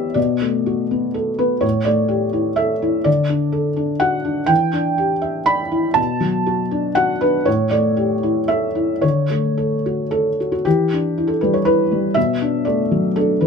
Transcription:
0.00 0.12 E3 soft
0.00 0.20 B3 soft
0.00 0.19 G4 soft
0.00 0.19 B4 soft
0.00 0.19 C#5 medium
0.00 0.14 D5 medium
0.00 0.16 E5 medium
0.14 1.59 B2 medium
0.14 1.14 D5 medium
0.41 0.81 A3 soft
0.66 1.05 F#4 soft
0.91 1.30 B3 soft
1.14 1.53 A4 soft
1.39 1.63 B3 soft
1.39 1.63 B4 medium
1.61 3.02 A2 medium
1.61 1.86 C#5 medium
1.85 2.25 A3 soft
1.85 2.57 D5 medium
2.08 2.48 G4 soft
2.33 2.72 E4 soft
2.56 2.97 A4 soft
2.56 3.06 E5 medium
2.82 3.07 E4 soft
3.04 4.45 D3 medium
3.04 4.01 D5 medium
3.29 3.68 D4 soft
3.52 3.91 A4 soft
3.76 4.16 D4 soft
4.00 4.40 F#4 soft
4.00 4.49 F#5 medium
4.25 4.49 D4 soft
4.46 5.92 E3 medium
4.46 5.46 G5 medium
4.72 5.13 D4 soft
4.98 5.38 G4 soft
5.22 5.62 E5 soft
5.46 5.87 D5 soft
5.46 5.96 B5 medium
5.71 5.97 E4 soft
5.94 7.42 B2 medium
5.94 6.95 A5 medium
6.20 6.61 F#3 medium
6.46 6.87 F#4 medium
6.71 7.12 D4 soft
6.95 7.37 F#4 medium
6.95 7.21 F#5 medium
7.21 7.47 D4 soft
7.21 7.46 B4 medium
7.45 8.99 A2 medium
7.45 7.71 C#5 medium
7.70 8.12 A3 soft
7.70 8.48 D5 medium
7.97 8.38 G4 soft
8.23 8.65 E4 soft
8.48 8.92 A4 soft
8.48 9.02 E5 medium
8.75 9.03 E4 soft
9.01 10.61 D3 soft
9.01 10.38 C#5 medium
9.30 9.74 A3 soft
9.57 10.01 A4 soft
9.86 10.28 F#4 soft
10.11 10.55 A4 medium
10.40 10.50 F#4 soft
10.52 10.65 F#4 soft
10.65 12.13 E3 medium
10.65 11.29 G4 medium
10.93 11.33 D4 soft
11.18 11.57 E4 soft
11.27 11.41 A4 medium
11.41 11.82 G3 soft
11.41 11.54 B4 medium
11.54 11.66 C#5 medium
11.65 12.06 E4 soft
11.65 12.15 B4 medium
11.92 12.16 G3 soft
12.14 13.46 B2 medium
12.14 12.65 E5 medium
12.41 12.82 D4 soft
12.65 13.07 A3 soft
12.65 13.16 D5 medium
12.91 13.32 F#3 soft
13.16 13.46 D4 soft
13.16 13.41 A4 medium
13.41 13.46 F#3 soft
13.41 13.46 B4 medium

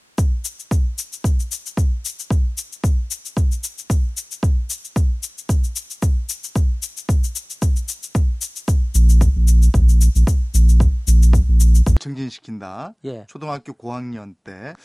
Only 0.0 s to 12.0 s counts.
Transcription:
0.18 kick medium
0.18 cabasa soft
0.45 cabasa medium
0.59 cabasa soft
0.71 kick medium
0.71 cabasa soft
0.98 cabasa medium
1.13 cabasa soft
1.24 kick medium
1.24 cabasa soft
1.40 cabasa soft
1.52 cabasa medium
1.66 cabasa soft
1.77 kick medium
1.77 cabasa soft
2.05 cabasa medium
2.19 cabasa soft
2.30 kick loud
2.30 cabasa soft
2.58 cabasa medium
2.72 cabasa soft
2.84 kick loud
2.84 cabasa soft
3.11 cabasa medium
3.25 cabasa soft
3.37 kick medium
3.37 cabasa soft
3.52 cabasa soft
3.64 cabasa medium
3.78 cabasa soft
3.90 kick medium
3.90 cabasa soft
4.17 cabasa medium
4.31 cabasa soft
4.43 kick loud
4.43 cabasa soft
4.70 cabasa medium
4.85 cabasa soft
4.96 kick loud
4.96 cabasa soft
5.23 cabasa medium
5.38 cabasa soft
5.49 kick medium
5.49 cabasa soft
5.64 cabasa soft
5.76 cabasa medium
5.90 cabasa soft
6.02 kick medium
6.02 cabasa soft
6.29 cabasa medium
6.44 cabasa soft
6.56 kick loud
6.56 cabasa soft
6.83 cabasa medium
6.97 cabasa soft
7.09 kick loud
7.09 cabasa soft
7.24 cabasa soft
7.36 cabasa medium
7.50 cabasa soft
7.62 kick medium
7.62 cabasa soft
7.76 cabasa soft
7.89 cabasa medium
8.03 cabasa soft
8.15 kick loud
8.15 cabasa soft
8.41 cabasa medium
8.56 cabasa soft
8.68 kick loud
8.68 cabasa soft
8.94 9.29 A#1 loud
8.94 cabasa medium
9.10 cabasa soft
9.21 kick medium
9.21 cabasa soft
9.35 9.68 A#1 medium
9.48 cabasa medium
9.63 cabasa soft
9.74 10.08 A#1 medium
9.74 kick medium
9.74 cabasa soft
9.89 cabasa soft
10.01 cabasa medium
10.15 10.24 A#1 medium
10.15 cabasa soft
10.27 kick loud
10.27 cabasa soft
10.54 10.88 A#1 medium
10.54 cabasa medium
10.69 cabasa soft
10.80 kick loud
10.80 cabasa soft
11.07 11.41 A#1 loud
11.07 cabasa medium
11.23 cabasa soft
11.33 kick medium
11.33 cabasa soft
11.48 11.81 A#1 medium
11.60 cabasa medium
11.75 cabasa soft
11.86 11.97 A#1 medium
11.86 kick medium
11.86 cabasa soft

